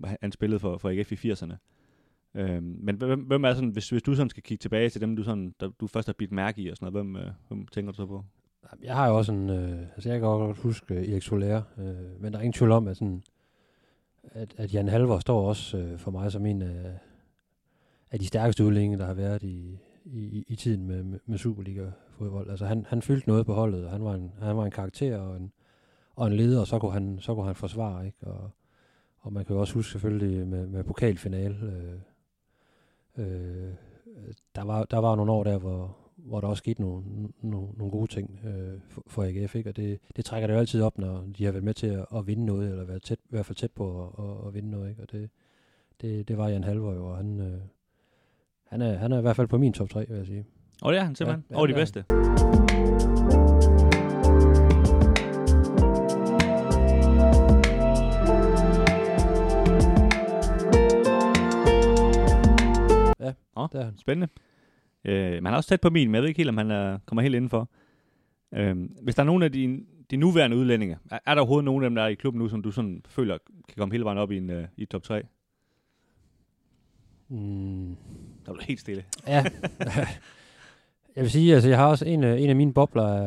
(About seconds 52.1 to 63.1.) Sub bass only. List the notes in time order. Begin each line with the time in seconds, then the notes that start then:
Already playing: G1
52.68 G1
53.30 D2
54.23 D2
55.47 D2
56.71 C2
57.64 F1
59.18 F1
60.42 F1
61.65 G1
62.58 G1